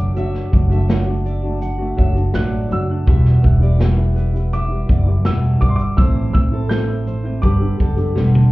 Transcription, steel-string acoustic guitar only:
0.17 E5
0.71 E5
1.25 D5
1.62 F#5
1.97 E5
2.34 D5
3.08 E5
3.62 D5
4.16 B4
4.53 E5
4.90 D5
5.26 B4
5.62 D5
5.99 C5
6.53 A4
7.07 C5
7.44 B4
7.81 A4
8.17 B4

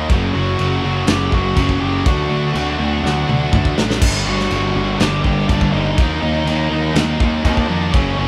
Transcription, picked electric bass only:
0.10 F#1
0.35 F#1
0.59 F#1
0.83 F#1
1.08 F#1
1.32 F#1
1.57 F#1
1.81 F#1
2.06 D2
2.30 D2
2.55 D2
2.79 D2
3.03 D2
3.28 D2
3.52 D2
3.78 A1
4.01 G1
4.26 G1
4.51 G1
4.75 G1
5.00 G1
5.24 G1
5.49 G1
5.73 G1
5.98 D#2
6.22 D#2
6.46 D#2
6.70 D#2
6.95 D#2
7.20 D#2
7.44 D#2
7.69 F2
7.94 F#1
8.17 F#1

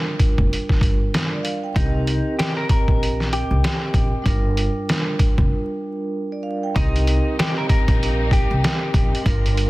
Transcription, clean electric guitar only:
1.76 D#4
2.39 G4
2.57 A#4
2.71 A#4
3.33 G4
6.77 D#4
7.39 G4
7.58 A#4
7.70 A#4
8.33 G4

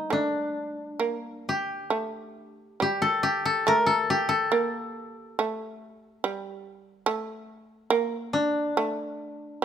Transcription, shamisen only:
0.10 A3
1.00 A#3
1.90 A3
2.80 G3
3.67 A3
4.52 A#3
5.39 A3
6.24 G3
7.06 A3
7.90 A#3
8.77 A3

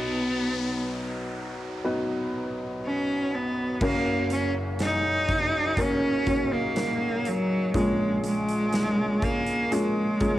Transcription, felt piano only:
Already playing: B1 B2 F#3 B3 D#4 B4
1.84 F#3 B3 D#4 B4
3.82 F#1 F#2 F#3 A#3 C#4 A#4
5.77 F#3 A#3 C#4 A#4
6.27 F#3 A#3 C#4 C#5
7.74 A#1 A#2 F3 A#3 C#4 G#4
9.71 F3 A#3 C#4 G#4
10.20 F3 A#3 C#4 G#4

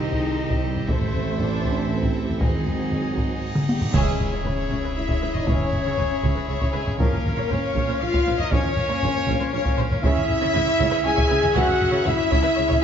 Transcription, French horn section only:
Already playing: D#4
0.64 G3
0.89 A3
1.41 D4
1.91 C4
2.43 C4
3.70 G3
3.95 G#3
4.45 C#4
4.97 E4
5.39 D#4
5.48 C#4
6.49 C#4
6.76 G#3
7.01 A#3
7.50 C#4
8.02 F4
8.41 D#4
8.53 C#4
9.54 C#4
10.03 E4
11.06 G#4
11.57 F#4
12.07 E4

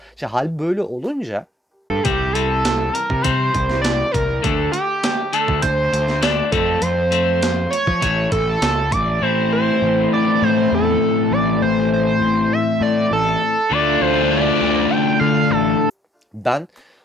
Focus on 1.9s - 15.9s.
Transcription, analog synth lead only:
Already playing: A4
2.03 G4
2.33 A4
2.93 A#4
3.22 C5
3.82 D5
4.11 A#4
4.43 A4
4.72 G4
5.33 A4
5.62 C5
6.23 D5
6.52 A4
6.82 C5
7.71 C#5
8.32 A4
8.91 D5
9.22 C5
9.52 C5
10.13 D5
10.43 C5
10.74 A4
11.32 D5
11.62 C5
11.93 C5
12.53 E5
12.83 D5
13.13 A4
13.72 D5
14.01 C5
14.31 D5
14.90 G5
15.20 F5
15.51 A4

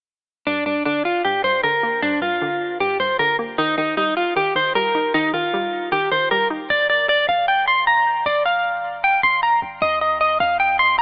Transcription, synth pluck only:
0.47 G2
0.66 G2
0.86 D3
1.25 G2
1.44 G2
1.64 D3
1.83 A#3
2.03 G2
2.21 G2
2.42 D3
2.80 G2
3.00 G2
3.19 D3
3.39 A#3
3.58 D#3
3.78 D#3
3.97 G3
4.36 D#3
4.55 D#3
4.75 G3
4.95 D#4
5.14 D#3
5.34 D#3
5.54 G3
5.92 D#3
6.12 D#3
6.31 G3
6.50 D#4

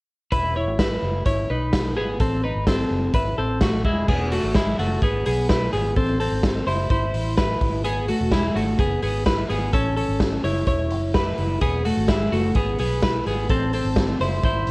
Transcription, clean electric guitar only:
0.32 E4 B4
0.56 E4 C#5
0.79 E4 B4
1.26 E4 C#5
1.50 D#4 B4
1.97 B3 G#4
2.21 C4 A4
2.44 D#4 B4
2.68 C4 A4
3.14 E4 B4
3.38 C4 A4
3.62 A3 F#4
3.85 G#3 E4
4.09 B3 G#4
4.32 A3 F#4
4.56 G#3 E4
4.79 A3 F#4
5.03 B3 G#4
5.26 B3 G#4
5.50 E4 B4
5.73 B3 G#4
5.97 C4 A4
6.20 C4 A4
6.67 E4 C5
6.91 E4 C5
7.37 E4 B4
7.84 B3 G#4
8.08 A3 F#4
8.32 G#3 E4
8.56 A3 F#4
8.80 B3 G#4
9.03 B3 G#4
9.26 E4 B4
9.50 B3 G#4
9.73 C#4 A4
9.97 C#4 A4
10.44 E4 C#5
10.68 E4 C#5
11.15 E4 B4
11.61 B3 G#4
11.85 A3 F#4
12.09 G#3 E4
12.32 A3 F#4
12.56 B3 G#4
12.80 B3 G#4
13.03 E4 B4
13.27 B3 G#4
13.50 C4 A4
13.74 C4 A4
14.21 E4 C5
14.45 E4 C5

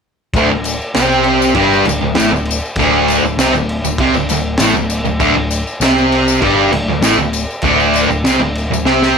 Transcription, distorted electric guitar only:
0.35 D2 D3
0.50 D2
0.95 C3 C4
1.55 G2 G3
1.87 D2
2.01 D2
2.15 A2 A3
2.32 D2
2.78 D2 D3
3.24 D2
3.39 C3 C4
3.54 D2
3.84 D2
4.00 C3 C4
4.15 D2
4.30 D2
4.61 A2 A3
4.75 D2
5.05 D2
5.20 D2 D3
5.35 D2
5.81 C3 C4
6.42 G2 G3
6.73 D2
6.88 D2
7.02 A2 A3
7.17 D2
7.63 D2 D3
8.09 D2
8.24 C3 C4
8.40 D2
8.71 D2
8.86 C3 C4

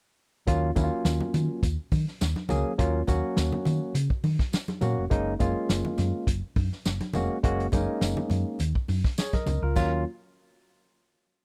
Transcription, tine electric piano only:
0.47 F#3 A#3 C#4 F4
0.76 F#3 A#3 C#4 E4
0.84 F4
2.49 F#3 A#3 C#4 G#4
2.78 F#3 A#3 C#4 F4
3.07 F#3 A#3 C#4 F#4
4.81 F#3 A#3 C#4 F#4
5.10 G#3 A#3 C#4 D#4
5.39 G#3 A#3 C#4 F4
7.14 G#3 A#3 C#4 F#4
7.43 G#3 A#3 C#4 F#4
7.73 G#3 A#3 C#4 D#4
9.18 G#4 C#5
9.33 A#4 D#5
9.63 F4 A#4
9.76 F#3 A#3 C#4 F4

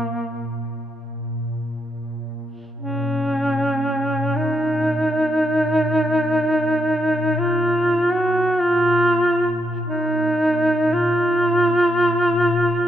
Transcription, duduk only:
Already playing: A#3
2.80 C#4
4.36 D#4
7.38 F4
8.12 F#4
8.61 F4
9.87 D#4
10.93 F4

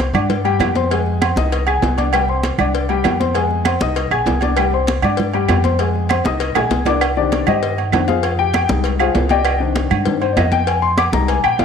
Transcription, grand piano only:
0.14 D4 D5 D6
0.45 G3 G4 G5
0.76 C4 C5 C6
0.91 G#3 G#4 G#5
1.22 C4 C5 C6
1.37 D#4 D#5 D#6
1.67 G#4 G#5 G#6
1.98 D4 D5 D6
2.14 G3 G4 G5
2.29 C4 C5 C6
2.59 D4 D5 D6
2.90 G3 G4 G5
3.20 C4 C5 C6
3.35 G#3 G#4 G#5
3.66 C4 C5 C6
3.81 D#4 D#5 D#6
4.12 G#4 G#5 G#6
4.43 D4 D5 D6
4.58 G3 G4 G5
4.73 C4 C5 C6
5.04 D4 D5 D6
5.34 G3 G4 G5
5.64 C4 C5 C6
5.79 G#3 G#4 G#5
6.11 C4 C5 C6
6.26 D#4 D#5 D#6
6.56 G#4 G#5 G#6
6.87 D4 D5 D6
7.17 D#3 C4 D4 G4 D5
7.48 D#4 G4 C5 D#5
7.93 D#3 C4 D4
8.08 F4 G#4 C5 F5
8.39 G4 G5
8.69 G3 G#3 D#4
9.00 F4 G#4 C5 F5
9.31 G4 D5 D#5 G5
9.60 D#3 C4 D4
10.06 D#3 C4 D4
10.21 C5
10.33 D5
10.37 D#5
10.52 G5
10.67 G#5
10.82 C6
10.98 D6
11.13 G3 G#3 D#4 A#5
11.29 G#5
11.44 G5
11.59 F5

